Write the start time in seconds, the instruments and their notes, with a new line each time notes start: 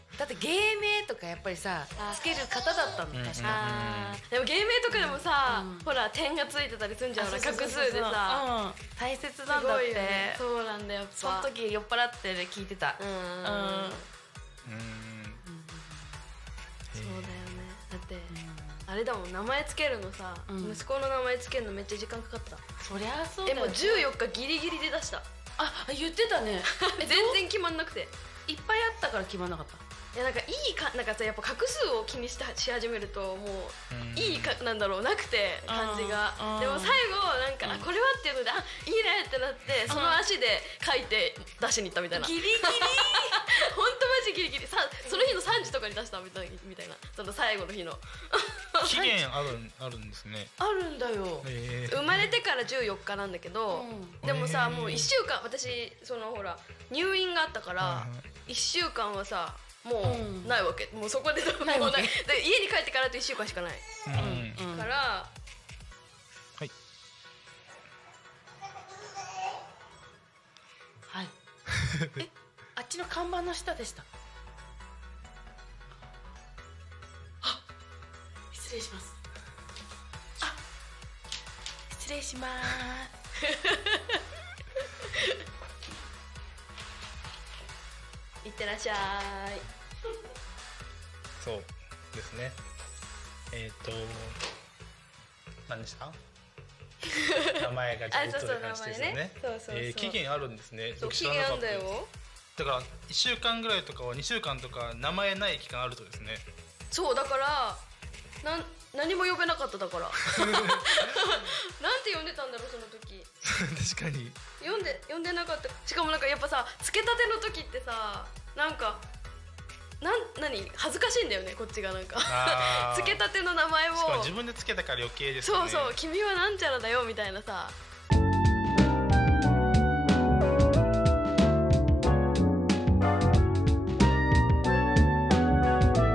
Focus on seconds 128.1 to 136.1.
Already playing: analog synth lead A5
128.11 double bass F#1, tine electric piano F#3 A3 C#4 E4, kick, closed hi-hat
128.15 tine electric piano A4
128.33 closed hi-hat
128.45 kick, closed hi-hat
128.64 double bass C2, snare
128.76 double bass C2, tine electric piano G3 C4 D4 D#4, snare, closed hi-hat
128.81 tine electric piano A#4
129.10 double bass A#1, analog synth lead G5, kick, closed hi-hat
129.28 kick
129.42 double bass B1, tine electric piano A3 C#4 D4 F#4, analog synth lead F#5, closed hi-hat
129.47 tine electric piano B4
129.74 double bass D2, kick, closed hi-hat
130.06 double bass E2, tine electric piano G#3 C#4 D4 F#4, snare, closed hi-hat
130.11 tine electric piano B4
130.28 double bass C#2
130.40 tine electric piano G#3 C#4 D4 F#4, analog synth lead C#5, open hi-hat
130.44 tine electric piano B4
130.59 double bass G#1, kick, closed hi-hat
130.72 double bass A1, tine electric piano A3 D4 E4 G4, analog synth lead E5, closed hi-hat
130.77 tine electric piano B4
130.94 closed hi-hat
131.06 kick, closed hi-hat
131.25 double bass D2, snare
131.38 double bass D2, tine electric piano A3 D4 E4 F#4, snare, closed hi-hat
131.42 tine electric piano C5
131.70 double bass C2, kick, closed hi-hat
131.88 kick
132.03 double bass C#2, tine electric piano B3 D4 F4 G#4, closed hi-hat
132.07 tine electric piano C#5
132.35 double bass F2, closed hi-hat
132.69 double bass F#2, tine electric piano G#5, snare, closed hi-hat
132.87 double bass F#2, kick
133.01 tine electric piano B3 D4 F4 G#4 D5 F5, open hi-hat
133.21 double bass F1, closed hi-hat
133.33 double bass F#1, tine electric piano C#4 E4 F#4 A4, kick, closed hi-hat
133.38 tine electric piano C#5
133.55 closed hi-hat
133.67 kick, closed hi-hat
133.87 double bass C2, snare
133.99 double bass C2, tine electric piano C4 D#4 G4 A#4, analog synth lead A#5, snare, closed hi-hat
134.03 tine electric piano C5
134.10 tine electric piano D5
134.32 double bass A#1, kick, closed hi-hat
134.50 kick
134.64 double bass B1, tine electric piano B3 D4 F#4 A4, analog synth lead A5, closed hi-hat
134.68 tine electric piano C5
134.75 tine electric piano C#5
134.96 double bass D2, kick, closed hi-hat
135.29 double bass E2, tine electric piano B3 D4 F#4 G#4, analog synth lead F#5, snare, closed hi-hat
135.34 tine electric piano C#5
135.49 double bass C#2
135.62 tine electric piano B3 D4 F#4 G#4, open hi-hat
135.66 tine electric piano C#5
135.81 double bass G#1, kick, closed hi-hat
135.94 double bass A1, tine electric piano B3 E4 G4 A4, analog synth lead E5, closed hi-hat
135.98 tine electric piano D5